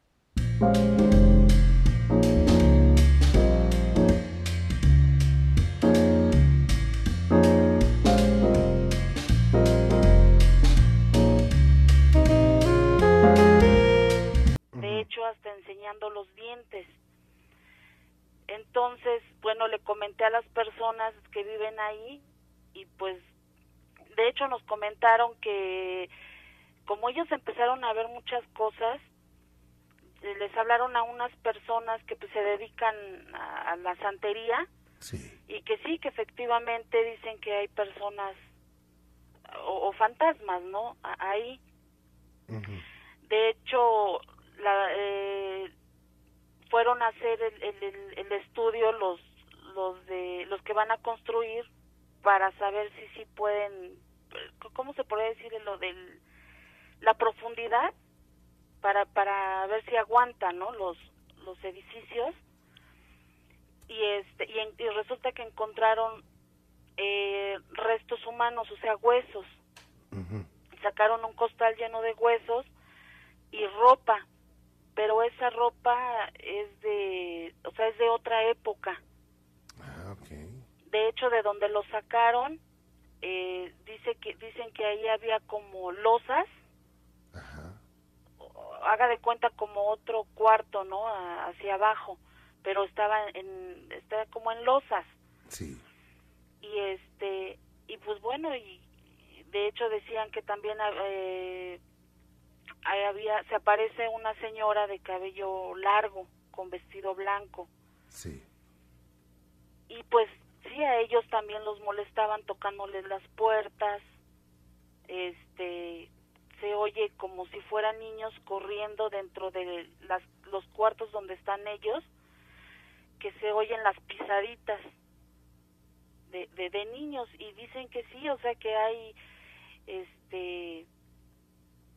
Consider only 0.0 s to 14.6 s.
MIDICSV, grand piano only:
0, 0, Header, 1, 2, 480
1, 0, Start_track
1, 0, Tempo, 371058
1, 484, Time_signature, 4, 2, 24, 8
1, 18836, End_track
2, 0, Start_track
2, 0, Title_t, "Grand piano"
2, 0, Program_c, 0, 0
2, 787, Note_on_c, 0, 56, 47
2, 798, Note_on_c, 0, 61, 42
2, 798, Note_on_c, 0, 67, 42
2, 803, Note_on_c, 0, 72, 45
2, 808, Note_on_c, 0, 77, 50
2, 1242, Note_off_c, 0, 56, 0
2, 1247, Note_off_c, 0, 61, 0
2, 1248, Note_off_c, 0, 67, 0
2, 1250, Note_off_c, 0, 72, 0
2, 1253, Note_off_c, 0, 77, 0
2, 1263, Note_on_c, 0, 51, 45
2, 1267, Note_on_c, 0, 56, 40
2, 1278, Note_on_c, 0, 61, 40
2, 1281, Note_on_c, 0, 67, 45
2, 1287, Note_on_c, 0, 72, 46
2, 1885, Note_off_c, 0, 51, 0
2, 1887, Note_off_c, 0, 56, 0
2, 1892, Note_off_c, 0, 61, 0
2, 1894, Note_off_c, 0, 67, 0
2, 1897, Note_off_c, 0, 72, 0
2, 2712, Note_on_c, 0, 53, 45
2, 2722, Note_on_c, 0, 58, 44
2, 2726, Note_on_c, 0, 63, 41
2, 2727, Note_on_c, 0, 68, 37
2, 2734, Note_on_c, 0, 73, 49
2, 3166, Note_off_c, 0, 53, 0
2, 3171, Note_off_c, 0, 58, 0
2, 3173, Note_off_c, 0, 63, 0
2, 3174, Note_off_c, 0, 68, 0
2, 3177, Note_off_c, 0, 73, 0
2, 3199, Note_on_c, 0, 53, 52
2, 3204, Note_on_c, 0, 58, 46
2, 3214, Note_on_c, 0, 63, 42
2, 3215, Note_on_c, 0, 68, 43
2, 3220, Note_on_c, 0, 73, 50
2, 3814, Note_off_c, 0, 53, 0
2, 3817, Note_off_c, 0, 58, 0
2, 3822, Note_off_c, 0, 63, 0
2, 3822, Note_off_c, 0, 68, 0
2, 3825, Note_off_c, 0, 73, 0
2, 4316, Note_on_c, 0, 55, 43
2, 4318, Note_on_c, 0, 60, 38
2, 4327, Note_on_c, 0, 65, 38
2, 4331, Note_on_c, 0, 70, 37
2, 4341, Note_on_c, 0, 75, 50
2, 5055, Note_off_c, 0, 55, 0
2, 5056, Note_off_c, 0, 60, 0
2, 5061, Note_off_c, 0, 65, 0
2, 5063, Note_off_c, 0, 70, 0
2, 5068, Note_off_c, 0, 75, 0
2, 5109, Note_on_c, 0, 53, 48
2, 5118, Note_on_c, 0, 58, 40
2, 5119, Note_on_c, 0, 63, 41
2, 5127, Note_on_c, 0, 68, 39
2, 5132, Note_on_c, 0, 73, 49
2, 5266, Note_off_c, 0, 53, 0
2, 5271, Note_off_c, 0, 58, 0
2, 5271, Note_off_c, 0, 63, 0
2, 5275, Note_off_c, 0, 68, 0
2, 5278, Note_off_c, 0, 73, 0
2, 7534, Note_on_c, 0, 53, 56
2, 7535, Note_on_c, 0, 58, 54
2, 7538, Note_on_c, 0, 63, 50
2, 7544, Note_on_c, 0, 68, 54
2, 7548, Note_on_c, 0, 73, 63
2, 8144, Note_off_c, 0, 53, 0
2, 8144, Note_off_c, 0, 58, 0
2, 8146, Note_off_c, 0, 63, 0
2, 8149, Note_off_c, 0, 68, 0
2, 8151, Note_off_c, 0, 73, 0
2, 9450, Note_on_c, 0, 53, 64
2, 9450, Note_on_c, 0, 58, 54
2, 9462, Note_on_c, 0, 63, 59
2, 9465, Note_on_c, 0, 68, 62
2, 9470, Note_on_c, 0, 73, 72
2, 10062, Note_off_c, 0, 53, 0
2, 10062, Note_off_c, 0, 58, 0
2, 10068, Note_off_c, 0, 63, 0
2, 10070, Note_off_c, 0, 68, 0
2, 10072, Note_off_c, 0, 73, 0
2, 10413, Note_on_c, 0, 56, 49
2, 10421, Note_on_c, 0, 61, 44
2, 10421, Note_on_c, 0, 67, 47
2, 10427, Note_on_c, 0, 72, 48
2, 10430, Note_on_c, 0, 77, 55
2, 10860, Note_off_c, 0, 56, 0
2, 10863, Note_off_c, 0, 67, 0
2, 10864, Note_off_c, 0, 61, 0
2, 10867, Note_off_c, 0, 72, 0
2, 10868, Note_off_c, 0, 77, 0
2, 10892, Note_on_c, 0, 55, 46
2, 10899, Note_on_c, 0, 60, 44
2, 10903, Note_on_c, 0, 65, 46
2, 10908, Note_on_c, 0, 70, 42
2, 10912, Note_on_c, 0, 75, 54
2, 11503, Note_off_c, 0, 55, 0
2, 11506, Note_off_c, 0, 60, 0
2, 11509, Note_off_c, 0, 65, 0
2, 11511, Note_off_c, 0, 70, 0
2, 11513, Note_off_c, 0, 75, 0
2, 12331, Note_on_c, 0, 55, 54
2, 12335, Note_on_c, 0, 60, 45
2, 12338, Note_on_c, 0, 65, 51
2, 12343, Note_on_c, 0, 70, 53
2, 12348, Note_on_c, 0, 75, 58
2, 12778, Note_off_c, 0, 55, 0
2, 12781, Note_off_c, 0, 60, 0
2, 12782, Note_off_c, 0, 65, 0
2, 12784, Note_off_c, 0, 70, 0
2, 12787, Note_off_c, 0, 75, 0
2, 12801, Note_on_c, 0, 55, 50
2, 12805, Note_on_c, 0, 60, 42
2, 12810, Note_on_c, 0, 65, 44
2, 12820, Note_on_c, 0, 70, 46
2, 12823, Note_on_c, 0, 75, 57
2, 13417, Note_off_c, 0, 55, 0
2, 13419, Note_off_c, 0, 60, 0
2, 13422, Note_off_c, 0, 65, 0
2, 13427, Note_off_c, 0, 70, 0
2, 13428, Note_off_c, 0, 75, 0
2, 14400, Note_on_c, 0, 53, 42
2, 14406, Note_on_c, 0, 58, 41
2, 14410, Note_on_c, 0, 63, 40
2, 14412, Note_on_c, 0, 68, 39
2, 14417, Note_on_c, 0, 73, 50
2, 14689, Note_off_c, 0, 53, 0
2, 14692, Note_off_c, 0, 58, 0
2, 14694, Note_off_c, 0, 63, 0
2, 14696, Note_off_c, 0, 68, 0
2, 14698, Note_off_c, 0, 73, 0
2, 17107, Note_on_c, 0, 56, 66
2, 17112, Note_on_c, 0, 61, 59
2, 17118, Note_on_c, 0, 67, 59
2, 17123, Note_on_c, 0, 72, 57
2, 17124, Note_on_c, 0, 77, 78
2, 17727, Note_off_c, 0, 56, 0
2, 17729, Note_off_c, 0, 61, 0
2, 17732, Note_off_c, 0, 67, 0
2, 17734, Note_off_c, 0, 72, 0
2, 17735, Note_off_c, 0, 77, 0
2, 18836, End_track
0, 0, End_of_file